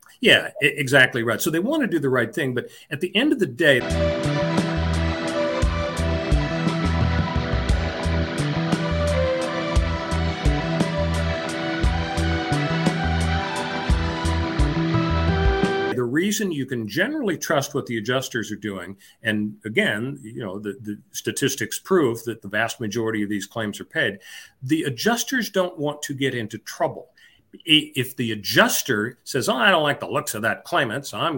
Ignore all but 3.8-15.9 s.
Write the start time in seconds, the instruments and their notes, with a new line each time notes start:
Already playing: overdriven electric guitar E3 G3 B3 E4
3.90 fingered electric bass E2, string machine D5, closed hi-hat
4.23 fingered electric bass D3, overdriven electric guitar E3 G3, string machine D5, closed hi-hat
4.29 overdriven electric guitar B3 E4
4.42 fingered electric bass E3, string machine E5
4.58 overdriven electric guitar B3 E4, snare, closed hi-hat
4.62 overdriven electric guitar E3 G3
4.76 fingered electric bass E2
4.94 overdriven electric guitar E3 G3, string machine E5, closed hi-hat
4.98 overdriven electric guitar B3 E4
5.28 string machine D5, closed hi-hat
5.46 string machine C5
5.62 fingered electric bass E2, overdriven electric guitar E3 G3, string machine D5, kick, closed hi-hat
5.67 overdriven electric guitar B3 E4
5.96 fingered electric bass E2, string machine E5, closed hi-hat
6.32 fingered electric bass D3, overdriven electric guitar E3 G3 B3, kick, closed hi-hat
6.36 overdriven electric guitar E4
6.50 fingered electric bass E3
6.66 overdriven electric guitar E3 G3 B3 E4, snare
6.84 fingered electric bass E2, snare
7.01 overdriven electric guitar E3 G3 B3 E4, high tom
7.19 mid tom
7.36 mid tom
7.53 floor tom
7.69 fingered electric bass E2, overdriven electric guitar E3 G3 B3, kick, closed hi-hat, crash
7.73 overdriven electric guitar E4
8.03 fingered electric bass E2, closed hi-hat
8.38 fingered electric bass D3, overdriven electric guitar E3 G3 B3, closed hi-hat
8.42 overdriven electric guitar E4
8.56 fingered electric bass E3
8.72 overdriven electric guitar G3 B3 E4, string machine D5, snare, closed hi-hat
8.76 overdriven electric guitar E3
8.91 fingered electric bass E2
9.07 overdriven electric guitar E3 G3 B3 E4, string machine C5, closed hi-hat
9.42 string machine D5, closed hi-hat
9.76 fingered electric bass E2, overdriven electric guitar E3 G3 B3, string machine E5, kick, closed hi-hat
9.81 overdriven electric guitar E4
10.10 fingered electric bass E2, string machine F#5, closed hi-hat
10.43 fingered electric bass D3, overdriven electric guitar E3, string machine E5, kick, closed hi-hat
10.47 overdriven electric guitar G3 B3 E4
10.63 fingered electric bass E3
10.79 overdriven electric guitar G3 B3 E4, string machine D5, snare, closed hi-hat
10.83 overdriven electric guitar E3
10.98 fingered electric bass E2
11.14 overdriven electric guitar E3 G3 B3 E4, string machine E5, closed hi-hat
11.49 string machine F#5, closed hi-hat
11.83 fingered electric bass E2, overdriven electric guitar E3 G3 B3 E4, string machine G5, kick, closed hi-hat
12.17 fingered electric bass E2, string machine F#5, closed hi-hat
12.51 fingered electric bass D3, overdriven electric guitar E3 G3 B3, string machine E5, closed hi-hat
12.56 overdriven electric guitar E4
12.70 fingered electric bass E3, string machine F#5
12.86 overdriven electric guitar G3 B3 E4, snare, closed hi-hat
12.90 overdriven electric guitar E3, string machine G5
13.04 fingered electric bass E2, string machine F#5
13.21 overdriven electric guitar E3 G3 B3, string machine G5, closed hi-hat
13.25 overdriven electric guitar E4
13.43 string machine A5
13.56 closed hi-hat
13.64 string machine G5
13.82 string machine A5
13.89 fingered electric bass E2, overdriven electric guitar E3 G3 B3, kick, closed hi-hat
13.94 overdriven electric guitar E4
13.99 string machine B5
14.24 fingered electric bass E2, closed hi-hat
14.58 fingered electric bass D3, overdriven electric guitar E3 G3 B3 E4, kick, closed hi-hat
14.76 fingered electric bass E3
14.92 overdriven electric guitar E3 G3 B3 E4, transistor combo organ E4, high tom
15.10 fingered electric bass E2
15.27 overdriven electric guitar E3 G3 B3 E4, transistor combo organ G4, mid tom
15.45 kick
15.62 transistor combo organ G4, snare